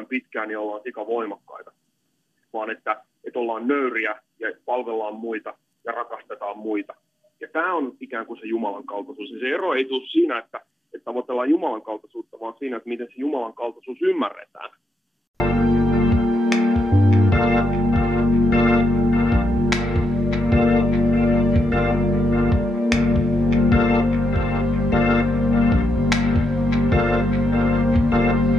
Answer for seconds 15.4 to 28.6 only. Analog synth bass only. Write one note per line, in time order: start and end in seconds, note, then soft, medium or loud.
15.40 16.09 G1 loud
16.92 17.28 G2 medium
17.32 18.49 G1 medium
18.52 19.29 G1 loud
19.32 19.53 A#1 medium
19.55 20.49 G1 medium
20.52 21.69 G1 medium
21.72 22.49 G1 medium
22.92 23.69 G1 medium
23.72 24.89 G1 medium
24.92 25.69 G1 medium
25.72 25.93 A#1 medium
25.96 26.89 G1 medium
26.92 28.09 G1 medium
28.12 28.59 G1 loud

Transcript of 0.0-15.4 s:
pitkään ja ollaan sika voimakkaita, vaan että, että ollaan nöyriä ja palvellaan muita ja rakastetaan muita. Ja tämä on ikään kuin se Jumalan kaltaisuus. Ja se ero ei tule siinä, että, että tavoitellaan Jumalan kaltaisuutta, vaan siinä, että miten se Jumalan kaltaisuus ymmärretään.